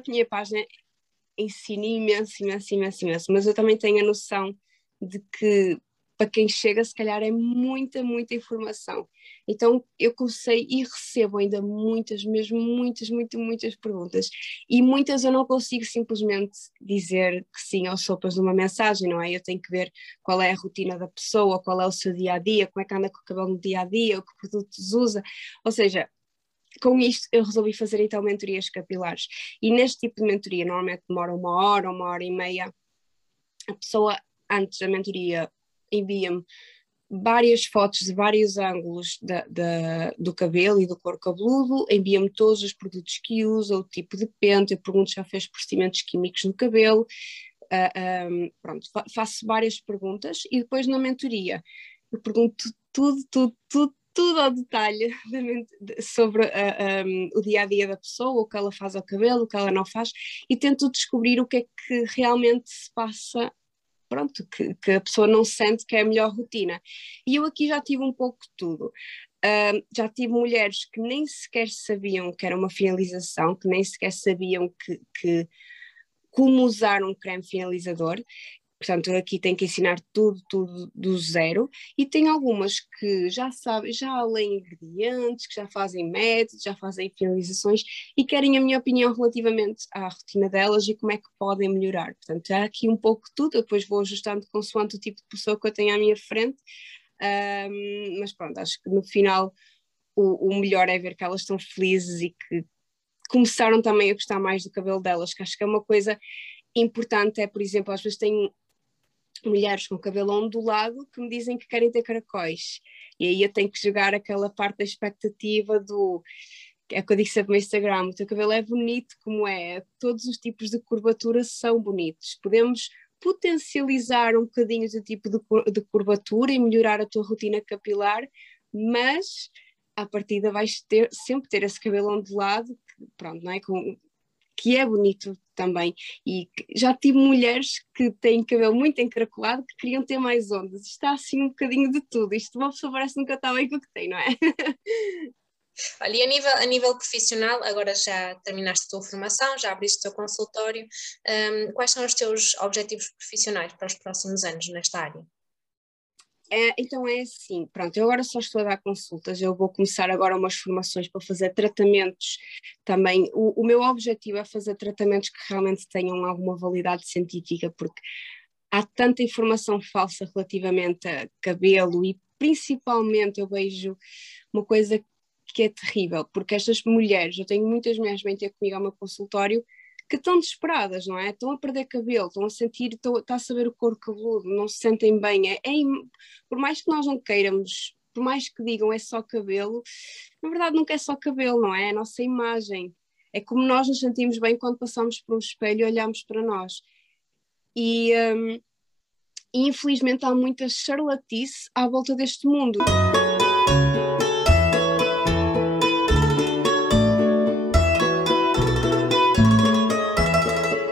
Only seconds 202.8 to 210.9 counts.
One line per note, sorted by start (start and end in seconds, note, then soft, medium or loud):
202.87 203.05 F#2 medium
202.87 203.39 F#3 medium
202.87 203.12 D#5 medium
203.12 203.38 F#4 soft
203.12 203.38 G#4 soft
203.12 203.39 A4 medium
203.12 203.39 C#5 medium
203.40 203.83 F#4 soft
203.40 203.83 G#4 soft
203.40 203.84 A4 soft
203.40 203.65 B4 medium
203.66 203.85 C#2 medium
203.66 204.19 C#3 medium
203.66 204.17 C#5 medium
203.94 204.17 F#4 soft
203.94 204.18 G#4 soft
203.94 204.18 A4 soft
204.18 204.41 F#4 soft
204.18 204.41 G#4 soft
204.18 204.41 A4 soft
204.18 204.45 A4 medium
204.46 204.66 E2 medium
204.46 205.00 E3 medium
204.46 204.75 E5 medium
204.72 204.99 E4 soft
204.72 204.99 A4 soft
204.72 204.99 B4 medium
204.72 204.98 C#5 medium
204.99 205.44 E4 soft
204.99 205.44 A4 soft
204.99 205.25 B4 medium
204.99 205.44 B4 soft
205.25 205.46 E2 medium
205.25 205.79 E3 medium
205.25 205.78 A4 medium
205.54 205.82 E4 soft
205.54 205.82 A4 soft
205.54 205.82 B4 soft
205.81 206.05 E4 soft
205.81 206.05 A4 soft
205.81 206.07 B4 medium
205.81 206.05 B4 soft
206.08 206.28 D2 medium
206.08 206.64 D3 medium
206.08 206.15 A4 medium
206.16 206.21 A4 medium
206.22 206.29 A4 medium
206.30 206.37 A4 medium
206.37 206.63 D4 soft
206.37 206.63 F#4 soft
206.37 206.63 A4 soft
206.37 206.46 A4 medium
206.47 206.54 A4 medium
206.64 207.09 D4 soft
206.64 207.09 F#4 soft
206.64 207.09 A4 soft
206.64 206.90 C#5 medium
206.91 207.10 A1 medium
206.91 207.45 A3 soft
206.91 207.50 D5 medium
207.18 207.46 D4 soft
207.18 207.46 F#4 soft
207.18 207.46 A4 soft
207.47 207.69 D4 soft
207.47 207.69 F#4 soft
207.47 207.69 A4 soft
207.74 207.93 E2 medium
207.74 208.28 E3 medium
207.74 207.96 E5 medium
207.95 207.99 D#5 medium
207.99 208.28 E4 soft
207.99 208.29 F#4 soft
207.99 208.29 B4 soft
207.99 208.26 C#5 medium
208.26 208.73 E4 soft
208.26 208.74 F#4 soft
208.26 208.53 B4 medium
208.26 208.74 B4 soft
208.54 208.75 B1 medium
208.54 209.10 B2 medium
208.54 208.60 A4 medium
208.61 208.66 A4 medium
208.67 208.75 A4 medium
208.76 208.82 A4 medium
208.83 209.09 E4 soft
208.83 209.10 F#4 soft
208.83 208.91 A4 medium
208.83 209.09 B4 soft
208.92 209.00 A4 medium
209.10 209.32 E4 soft
209.10 209.33 F#4 soft
209.10 209.32 B4 soft
209.10 209.34 B4 medium
209.34 209.56 A1 medium
209.34 209.90 A3 medium
209.34 209.43 C#5 medium
209.45 209.50 C#5 medium
209.51 209.57 C#5 medium
209.59 209.64 C#5 medium
209.63 209.88 G#4 soft
209.63 209.89 A4 soft
209.63 209.90 C#5 medium
209.63 209.73 C#5 medium
209.74 209.82 C#5 medium
209.89 210.34 G#4 soft
209.89 210.34 A4 soft
209.89 210.35 C#5 soft
209.89 210.16 D#5 medium
210.17 210.36 E2 medium
210.17 210.71 E3 medium
210.17 210.25 E5 medium
210.26 210.33 E5 medium
210.34 210.41 E5 medium
210.42 210.70 G#4 soft
210.42 210.71 A4 soft
210.42 210.48 E5 medium
210.46 210.70 C#5 soft
210.46 210.55 E5 medium
210.56 210.62 E5 medium
210.63 210.70 E5 medium
210.71 210.92 G#4 soft
210.71 210.92 A4 soft
210.71 210.92 C#5 soft